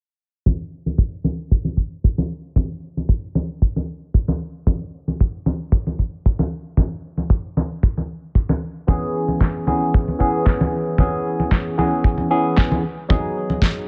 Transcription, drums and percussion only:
0.46 kick, high conga
0.86 high conga
0.98 kick
1.24 high conga
1.51 kick
1.65 high conga
1.77 kick
2.04 kick
2.18 high conga
2.56 kick, high conga
2.97 high conga
3.09 kick
3.35 high conga
3.62 kick
3.76 high conga
4.14 kick
4.28 high conga
4.67 kick, high conga
5.08 high conga
5.20 kick
5.46 high conga
5.72 kick
5.87 high conga
5.99 kick
6.26 kick
6.39 high conga
6.77 kick, high conga
7.17 high conga
7.30 kick
7.57 high conga
7.83 kick
7.97 high conga
8.35 kick
8.49 high conga
8.88 kick, high conga
9.28 high conga
9.41 kick, snare
9.67 high conga
9.94 kick
10.08 high conga
10.20 kick
10.46 kick, snare
10.61 high conga
10.98 kick, high conga
11.40 high conga
11.51 kick, snare
11.79 high conga
12.04 kick
12.18 high conga
12.57 kick, snare
12.72 high conga
13.10 kick, high conga
13.50 high conga
13.62 kick, snare

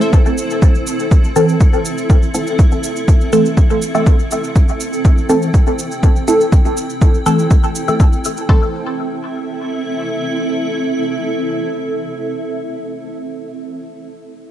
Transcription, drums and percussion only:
0.01 cabasa
0.13 kick, cabasa
0.26 cabasa
0.38 cabasa
0.50 cabasa
0.62 kick, cabasa
0.75 cabasa
0.87 cabasa
1.00 cabasa
1.11 kick, cabasa
1.24 cabasa
1.36 cabasa
1.49 cabasa
1.60 kick, cabasa
1.73 cabasa
1.85 cabasa
1.98 cabasa
2.10 kick, cabasa
2.22 cabasa
2.34 cabasa
2.47 cabasa
2.59 kick, cabasa
2.72 cabasa
2.83 cabasa
2.96 cabasa
3.08 kick, cabasa
3.21 cabasa
3.33 cabasa
3.45 cabasa
3.57 kick, cabasa
3.70 cabasa
3.82 cabasa
3.95 cabasa
4.06 kick, cabasa
4.19 cabasa
4.31 cabasa
4.44 cabasa
4.56 kick, cabasa
4.68 cabasa
4.80 cabasa
4.93 cabasa
5.05 kick, cabasa
5.18 cabasa
5.29 cabasa
5.42 cabasa
5.54 kick, cabasa
5.67 cabasa
5.79 cabasa
5.91 cabasa
6.03 kick, cabasa
6.16 cabasa
6.28 cabasa
6.41 cabasa
6.52 kick, cabasa
6.65 cabasa
6.77 cabasa
6.90 cabasa
7.02 kick, cabasa
7.14 cabasa
7.26 cabasa
7.39 cabasa
7.51 kick, cabasa
7.63 cabasa
7.75 cabasa
7.88 cabasa
8.00 kick, cabasa
8.13 cabasa
8.24 cabasa
8.37 cabasa
8.49 kick

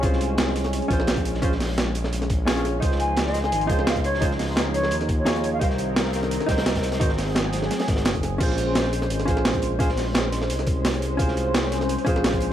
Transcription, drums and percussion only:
0.03 kick, closed hi-hat
0.13 snare
0.21 closed hi-hat
0.38 snare, closed hi-hat
0.47 snare
0.55 snare, closed hi-hat
0.64 snare, closed hi-hat
0.73 closed hi-hat
0.82 closed hi-hat
0.91 kick, closed hi-hat
1.00 snare
1.07 snare, closed hi-hat
1.17 kick, closed hi-hat
1.25 closed hi-hat
1.34 snare
1.42 kick, closed hi-hat
1.52 snare
1.60 snare, closed hi-hat, open hi-hat
1.78 snare, closed hi-hat
1.95 closed hi-hat
2.04 snare
2.13 closed hi-hat
2.22 snare, closed hi-hat
2.30 kick, closed hi-hat
2.48 snare, closed hi-hat
2.57 closed hi-hat
2.65 snare, closed hi-hat
2.82 kick, closed hi-hat
2.91 snare
3.00 closed hi-hat
3.17 snare, closed hi-hat
3.27 snare
3.34 snare, closed hi-hat
3.44 snare, closed hi-hat
3.52 closed hi-hat
3.61 closed hi-hat
3.70 kick, closed hi-hat
3.79 snare
3.87 snare, closed hi-hat
3.96 kick, closed hi-hat
4.04 closed hi-hat
4.14 snare
4.22 kick, closed hi-hat
4.31 snare
4.39 snare, closed hi-hat, open hi-hat
4.56 snare, closed hi-hat
4.74 closed hi-hat
4.83 snare
4.91 closed hi-hat
5.01 snare, closed hi-hat
5.09 kick, closed hi-hat
5.26 snare, closed hi-hat
5.36 closed hi-hat
5.44 closed hi-hat
5.61 kick, closed hi-hat
5.70 snare
5.78 closed hi-hat
5.96 snare, closed hi-hat
6.05 snare
6.13 snare, closed hi-hat
6.23 snare, closed hi-hat
6.31 closed hi-hat
6.40 snare, closed hi-hat
6.49 kick, snare, closed hi-hat
6.58 snare, closed hi-hat
6.66 snare, closed hi-hat
6.75 kick, snare, closed hi-hat
6.83 snare, closed hi-hat
6.92 snare, closed hi-hat
7.01 kick, closed hi-hat
7.09 snare
7.18 snare, closed hi-hat, open hi-hat
7.35 snare, closed hi-hat
7.53 snare, closed hi-hat
7.62 snare
7.71 snare, closed hi-hat
7.79 snare, closed hi-hat
7.88 kick, snare, closed hi-hat
7.96 snare, closed hi-hat
8.05 snare, closed hi-hat
8.15 kick, snare, closed hi-hat
8.23 snare, closed hi-hat
8.41 kick, closed hi-hat, crash
8.49 snare
8.58 closed hi-hat
8.75 snare, closed hi-hat
8.84 snare
8.93 closed hi-hat
9.02 snare, closed hi-hat
9.10 closed hi-hat
9.20 snare, closed hi-hat
9.28 kick, closed hi-hat
9.37 snare
9.45 snare, closed hi-hat
9.54 kick, closed hi-hat
9.62 closed hi-hat
9.80 kick, closed hi-hat
9.89 snare
9.97 snare, closed hi-hat, open hi-hat
10.15 snare, closed hi-hat
10.32 snare, closed hi-hat
10.41 snare
10.50 closed hi-hat
10.59 snare, closed hi-hat
10.67 kick, closed hi-hat
10.85 snare, closed hi-hat
10.94 closed hi-hat
11.02 closed hi-hat
11.19 kick, closed hi-hat
11.28 snare
11.37 closed hi-hat
11.54 snare, closed hi-hat
11.64 snare
11.71 snare, closed hi-hat
11.81 snare, closed hi-hat
11.89 closed hi-hat
11.99 closed hi-hat
12.06 kick, closed hi-hat
12.16 snare
12.24 snare, closed hi-hat
12.33 kick, closed hi-hat
12.41 closed hi-hat

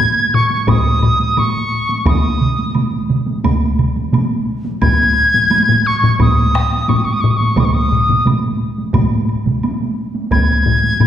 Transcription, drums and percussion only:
0.34 taiko low-mid
0.50 taiko high
0.68 taiko, taiko low-mid, taiko high, high woodblock
1.02 taiko low-mid, high woodblock
1.20 taiko high
1.37 taiko low-mid, taiko high, high woodblock
1.89 taiko high
2.06 taiko, taiko mid, taiko high, high woodblock
2.41 taiko mid
2.59 taiko high
2.75 taiko mid, taiko high, high woodblock
3.10 taiko mid
3.26 taiko high
3.44 taiko, taiko mid, taiko high, high woodblock
3.79 taiko mid, high woodblock
3.96 taiko high
4.12 taiko mid, taiko high, high woodblock
4.65 taiko high
4.82 taiko, taiko low-mid, taiko high, high woodblock
5.34 taiko low-mid, taiko high
5.50 taiko high, high woodblock
5.68 taiko low-mid
6.02 taiko low-mid, taiko high
6.20 taiko, taiko low-mid, taiko high, high woodblock
6.54 taiko rim, high woodblock
6.72 taiko high
6.88 taiko low-mid, taiko high, high woodblock
7.24 taiko low-mid
7.40 taiko high
7.57 taiko, taiko low-mid, taiko mid, taiko high, high woodblock
7.92 taiko low-mid, taiko mid
8.08 taiko low-mid, taiko mid, taiko high
8.25 taiko low-mid, taiko mid, taiko high, high woodblock
8.78 taiko high
8.94 taiko, taiko low-mid, taiko mid, taiko high, high woodblock
9.29 high woodblock
9.46 taiko low-mid, taiko mid, taiko high
9.63 taiko high, high woodblock
9.81 taiko high
10.15 taiko high
10.31 taiko, taiko low-mid, taiko high, high woodblock
10.66 taiko low-mid
10.83 taiko high
11.00 taiko low-mid, taiko high, high woodblock

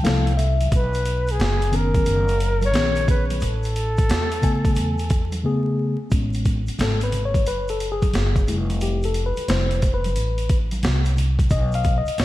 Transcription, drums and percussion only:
0.05 snare, closed hi-hat, shaker
0.26 closed hi-hat, shaker
0.39 closed hi-hat, low conga, shaker
0.61 closed hi-hat, high conga, shaker
0.72 kick, closed hi-hat, shaker
0.93 closed hi-hat, shaker
1.05 closed hi-hat, shaker
1.27 closed hi-hat, shaker
1.39 snare, closed hi-hat, low conga, shaker
1.61 closed hi-hat, shaker
1.72 closed hi-hat, low conga, shaker
1.95 kick, closed hi-hat, high conga, shaker
2.06 closed hi-hat, high conga, shaker
2.28 closed hi-hat, shaker
2.40 closed hi-hat, shaker
2.61 closed hi-hat, high conga, shaker
2.74 snare, closed hi-hat, shaker
2.95 closed hi-hat, shaker
3.08 kick, closed hi-hat, low conga, shaker
3.30 closed hi-hat, high conga, shaker
3.40 closed hi-hat, shaker
3.63 closed hi-hat, shaker
3.75 closed hi-hat, shaker
3.97 kick, closed hi-hat, shaker
4.10 snare, closed hi-hat, low conga, shaker
4.31 closed hi-hat, shaker
4.42 kick, closed hi-hat, low conga, shaker
4.65 kick, closed hi-hat, high conga, shaker
4.75 closed hi-hat, high conga, shaker
4.98 closed hi-hat, shaker
5.09 kick, closed hi-hat, shaker
5.32 closed hi-hat, high conga, shaker
6.11 kick, closed hi-hat, shaker
6.33 closed hi-hat, shaker
6.45 kick, closed hi-hat, shaker
6.67 closed hi-hat, shaker
6.79 snare, closed hi-hat, low conga, shaker
7.00 closed hi-hat, shaker
7.12 closed hi-hat, low conga, shaker
7.34 kick, closed hi-hat, high conga, shaker
7.46 closed hi-hat, shaker
7.68 closed hi-hat, shaker
7.80 closed hi-hat, shaker
8.02 kick, closed hi-hat, high conga, shaker
8.13 snare, closed hi-hat, shaker
8.36 kick, closed hi-hat, shaker
8.48 closed hi-hat, low conga, shaker
8.70 closed hi-hat, high conga, shaker
8.80 closed hi-hat, shaker
9.03 closed hi-hat, shaker
9.14 closed hi-hat, shaker
9.36 closed hi-hat, shaker
9.48 snare, closed hi-hat, low conga, shaker
9.71 closed hi-hat, shaker
9.82 kick, closed hi-hat, low conga, shaker
10.04 closed hi-hat, high conga, shaker
10.16 closed hi-hat, shaker
10.38 closed hi-hat, shaker
10.49 kick, closed hi-hat, shaker
10.71 closed hi-hat, high conga, shaker
10.83 snare, closed hi-hat, shaker
11.05 closed hi-hat, shaker
11.17 closed hi-hat, low conga, shaker
11.39 kick, closed hi-hat, high conga, shaker
11.50 kick, closed hi-hat, shaker
11.72 closed hi-hat, shaker
11.83 kick, closed hi-hat, shaker
12.06 closed hi-hat, shaker
12.18 snare, closed hi-hat, low conga, shaker

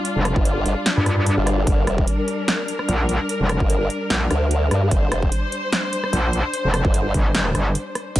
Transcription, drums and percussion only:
0.05 closed hi-hat
0.25 cross-stick, closed hi-hat
0.36 kick
0.45 closed hi-hat
0.66 closed hi-hat
0.86 snare, closed hi-hat
1.06 cross-stick, closed hi-hat
1.26 closed hi-hat
1.47 cross-stick, closed hi-hat
1.67 kick, closed hi-hat
1.87 cross-stick, closed hi-hat
1.98 kick
2.07 closed hi-hat
2.28 closed hi-hat
2.48 snare, closed hi-hat
2.68 closed hi-hat
2.79 cross-stick
2.89 closed hi-hat
3.09 closed hi-hat
3.29 closed hi-hat
3.49 cross-stick, closed hi-hat
3.60 kick
3.70 closed hi-hat
3.90 closed hi-hat
4.10 snare, closed hi-hat
4.31 cross-stick, closed hi-hat
4.51 closed hi-hat
4.71 cross-stick, closed hi-hat
4.91 kick, closed hi-hat
5.12 cross-stick, closed hi-hat
5.22 kick
5.32 closed hi-hat
5.52 closed hi-hat
5.73 snare, closed hi-hat
5.93 closed hi-hat
6.04 cross-stick
6.13 closed hi-hat
6.33 closed hi-hat
6.54 closed hi-hat
6.74 cross-stick, closed hi-hat
6.85 kick
6.94 closed hi-hat
7.14 kick, closed hi-hat
7.35 snare, closed hi-hat
7.45 cross-stick
7.55 cross-stick, closed hi-hat
7.75 closed hi-hat
7.95 cross-stick, closed hi-hat
8.16 kick, closed hi-hat, crash

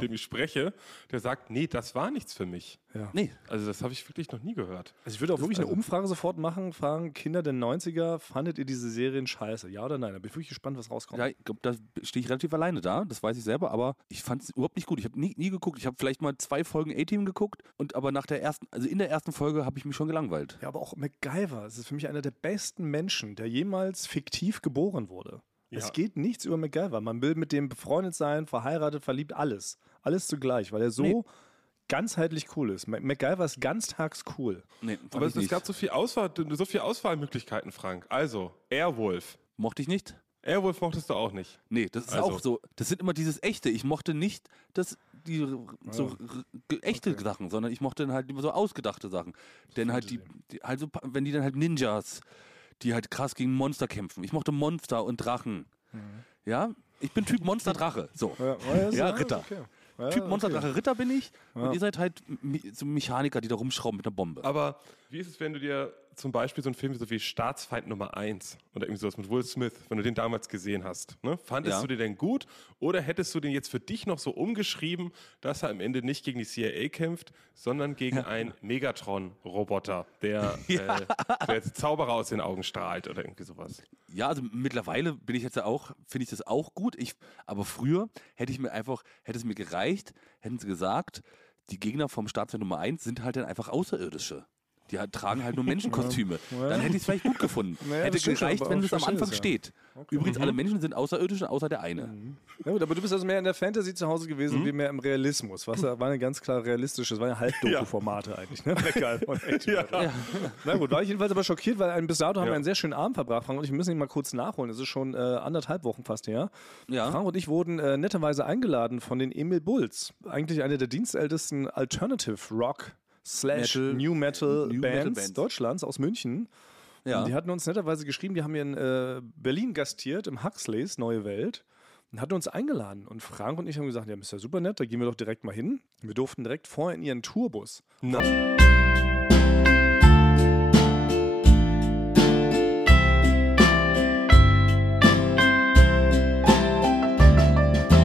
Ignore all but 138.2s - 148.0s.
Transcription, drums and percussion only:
138.24 closed hi-hat
138.60 kick, closed hi-hat
138.95 closed hi-hat
139.30 snare, closed hi-hat
139.66 closed hi-hat
140.02 kick, closed hi-hat
140.38 closed hi-hat
140.74 snare, closed hi-hat
141.10 closed hi-hat
141.45 kick, closed hi-hat
141.82 closed hi-hat
142.17 snare, closed hi-hat
142.54 closed hi-hat
142.88 kick, closed hi-hat
143.24 closed hi-hat
143.60 snare, closed hi-hat
143.97 closed hi-hat
144.32 kick, closed hi-hat
144.68 closed hi-hat
145.04 snare, closed hi-hat
145.40 closed hi-hat
145.76 kick, closed hi-hat
146.12 closed hi-hat
146.48 snare, closed hi-hat
146.84 closed hi-hat
147.19 kick, snare
147.38 snare
147.73 snare
147.91 snare

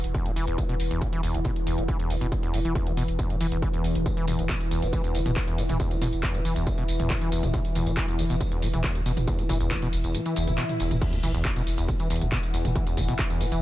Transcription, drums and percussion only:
0.04 closed hi-hat
0.14 kick, closed hi-hat
0.26 closed hi-hat
0.36 open hi-hat
0.47 closed hi-hat
0.58 kick, closed hi-hat
0.69 closed hi-hat
0.80 open hi-hat
0.91 closed hi-hat
1.01 kick, closed hi-hat
1.13 closed hi-hat
1.23 open hi-hat
1.34 closed hi-hat
1.45 kick, closed hi-hat
1.56 closed hi-hat
1.67 open hi-hat
1.78 closed hi-hat
1.88 kick, closed hi-hat
2.00 closed hi-hat
2.10 open hi-hat
2.21 closed hi-hat
2.32 kick, closed hi-hat
2.43 closed hi-hat
2.54 open hi-hat
2.65 closed hi-hat
2.75 kick, closed hi-hat
2.87 closed hi-hat
2.97 open hi-hat
3.08 closed hi-hat
3.19 kick, closed hi-hat
3.30 closed hi-hat
3.41 open hi-hat
3.52 closed hi-hat
3.62 kick, closed hi-hat
3.74 closed hi-hat
3.84 open hi-hat
3.95 closed hi-hat
4.06 kick, closed hi-hat, tambourine
4.17 closed hi-hat, tambourine
4.28 mid tom, open hi-hat, tambourine
4.39 closed hi-hat, tambourine
4.49 kick, clap, closed hi-hat, tambourine
4.61 closed hi-hat, tambourine
4.71 open hi-hat, tambourine
4.82 closed hi-hat, tambourine
4.93 kick, closed hi-hat, tambourine
5.04 closed hi-hat, tambourine
5.15 open hi-hat, tambourine
5.26 closed hi-hat, mid tom, tambourine
5.36 kick, clap, closed hi-hat, tambourine
5.48 closed hi-hat, tambourine
5.58 open hi-hat, tambourine
5.69 closed hi-hat, mid tom, tambourine
5.80 kick, closed hi-hat, tambourine
5.91 closed hi-hat, tambourine
6.02 mid tom, open hi-hat, tambourine
6.13 closed hi-hat, tambourine
6.23 kick, clap, closed hi-hat, tambourine
6.34 closed hi-hat, tambourine
6.45 open hi-hat, tambourine
6.56 closed hi-hat, tambourine
6.67 kick, closed hi-hat, tambourine
6.78 closed hi-hat, tambourine
6.88 open hi-hat, tambourine
7.00 closed hi-hat, mid tom, tambourine
7.10 kick, clap, closed hi-hat, tambourine
7.21 closed hi-hat, tambourine
7.32 open hi-hat, tambourine
7.43 closed hi-hat, mid tom, tambourine
7.54 kick, closed hi-hat, tambourine
7.65 closed hi-hat, tambourine
7.75 mid tom, open hi-hat, tambourine
7.87 closed hi-hat, tambourine
7.97 kick, clap, closed hi-hat, tambourine
8.08 closed hi-hat, tambourine
8.19 open hi-hat, tambourine
8.30 closed hi-hat, tambourine
8.41 kick, closed hi-hat, tambourine
8.52 closed hi-hat, tambourine
8.62 open hi-hat, tambourine
8.73 closed hi-hat, mid tom, tambourine
8.84 kick, clap, closed hi-hat, tambourine
8.95 closed hi-hat, tambourine
9.06 open hi-hat, tambourine
9.17 closed hi-hat, mid tom, tambourine
9.28 kick, closed hi-hat, tambourine
9.39 closed hi-hat, tambourine
9.49 kick, mid tom, open hi-hat, tambourine
9.60 closed hi-hat, tambourine
9.71 kick, clap, closed hi-hat, tambourine
9.82 closed hi-hat, tambourine
9.93 open hi-hat, tambourine
10.04 closed hi-hat, tambourine
10.15 closed hi-hat, tambourine
10.26 closed hi-hat, tambourine
10.36 open hi-hat, tambourine
10.47 closed hi-hat, mid tom, tambourine
10.58 clap, closed hi-hat, tambourine
10.69 closed hi-hat, mid tom, tambourine
10.80 open hi-hat, tambourine
10.91 closed hi-hat, mid tom, tambourine
11.02 kick, closed hi-hat, crash, tambourine
11.13 closed hi-hat, tambourine
11.23 mid tom, open hi-hat, tambourine
11.34 closed hi-hat, tambourine
11.45 kick, clap, closed hi-hat, tambourine
11.56 closed hi-hat, tambourine
11.67 open hi-hat, tambourine
11.78 closed hi-hat, tambourine
11.88 kick, closed hi-hat, tambourine
12.00 closed hi-hat, tambourine
12.10 open hi-hat, tambourine
12.16 closed hi-hat
12.21 closed hi-hat, mid tom, tambourine
12.32 kick, clap, closed hi-hat, tambourine
12.43 closed hi-hat, tambourine
12.54 open hi-hat, tambourine
12.65 closed hi-hat, mid tom, tambourine
12.75 kick, closed hi-hat, tambourine
12.87 closed hi-hat, tambourine
12.97 kick, mid tom, open hi-hat, tambourine
13.08 closed hi-hat, tambourine
13.19 kick, clap, closed hi-hat, tambourine
13.30 closed hi-hat, tambourine
13.41 open hi-hat, tambourine
13.52 closed hi-hat, tambourine

